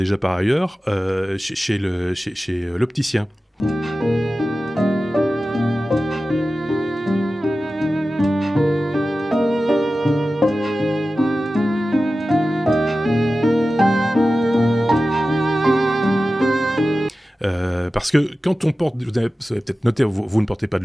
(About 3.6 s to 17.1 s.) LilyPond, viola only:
\new Staff \with { instrumentName = "Viola" } { \time 3/4 \key ees \major \tempo 4 = 80 g'8 aes'8 g'8 f'8 g'4 | g'8 f'4. ees'4 | d'8 f'8 g'8 bes'4. | aes'4 g'8 f'8 ees'8 f'8 |
g'8 aes'8 bes'8 c''8 bes'4 | g'2 c''8 aes'8 | }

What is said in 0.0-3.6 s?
déjà par ailleurs euh, chez, le chez, chez l'opticien.